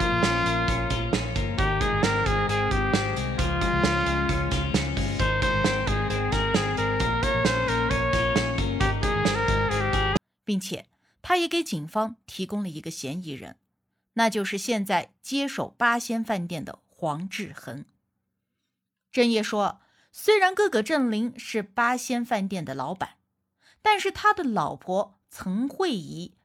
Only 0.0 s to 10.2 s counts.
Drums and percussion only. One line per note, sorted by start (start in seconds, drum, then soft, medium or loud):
0.00 kick medium
0.00 closed hi-hat medium
0.23 snare medium
0.23 closed hi-hat medium
0.46 closed hi-hat medium
0.68 kick medium
0.68 closed hi-hat medium
0.90 kick medium
0.90 closed hi-hat medium
1.13 snare loud
1.13 closed hi-hat medium
1.36 kick medium
1.36 closed hi-hat medium
1.58 kick loud
1.58 closed hi-hat medium
1.81 kick medium
1.81 closed hi-hat medium
2.03 snare medium
2.03 closed hi-hat medium
2.26 kick medium
2.26 closed hi-hat medium
2.49 closed hi-hat medium
2.71 kick medium
2.71 closed hi-hat medium
2.94 snare loud
2.94 closed hi-hat medium
3.16 closed hi-hat medium
3.39 kick loud
3.39 closed hi-hat medium
3.61 kick medium
3.61 closed hi-hat medium
3.84 snare medium
3.84 closed hi-hat medium
4.06 closed hi-hat medium
4.29 kick medium
4.29 closed hi-hat medium
4.51 kick medium
4.51 snare soft
4.51 closed hi-hat medium
4.74 snare loud
4.74 closed hi-hat medium
4.97 kick medium
4.97 open hi-hat medium
5.20 kick loud
5.20 closed hi-hat medium
5.42 kick medium
5.42 closed hi-hat medium
5.64 snare loud
5.64 closed hi-hat medium
5.87 kick medium
5.87 closed hi-hat medium
6.10 closed hi-hat medium
6.32 kick medium
6.32 snare soft
6.32 closed hi-hat medium
6.54 snare loud
6.54 closed hi-hat medium
6.77 closed hi-hat medium
7.00 kick medium
7.00 closed hi-hat medium
7.23 kick medium
7.23 closed hi-hat medium
7.45 snare medium
7.45 closed hi-hat medium
7.68 closed hi-hat medium
7.91 kick medium
7.91 closed hi-hat medium
8.13 kick medium
8.13 snare soft
8.13 closed hi-hat medium
8.36 snare loud
8.36 closed hi-hat medium
8.58 kick medium
8.58 closed hi-hat medium
8.81 kick loud
8.81 closed hi-hat medium
9.03 kick medium
9.03 closed hi-hat medium
9.25 snare medium
9.25 closed hi-hat medium
9.48 kick medium
9.48 closed hi-hat medium
9.71 closed hi-hat medium
9.93 kick medium
9.93 closed hi-hat medium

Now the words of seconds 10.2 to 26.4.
并且他也给警方提供了一个嫌疑人，那就是现在接手八仙饭店的黄志恒。郑业说，虽然哥哥郑林是八仙饭店的老板，但是他的老婆曾慧仪。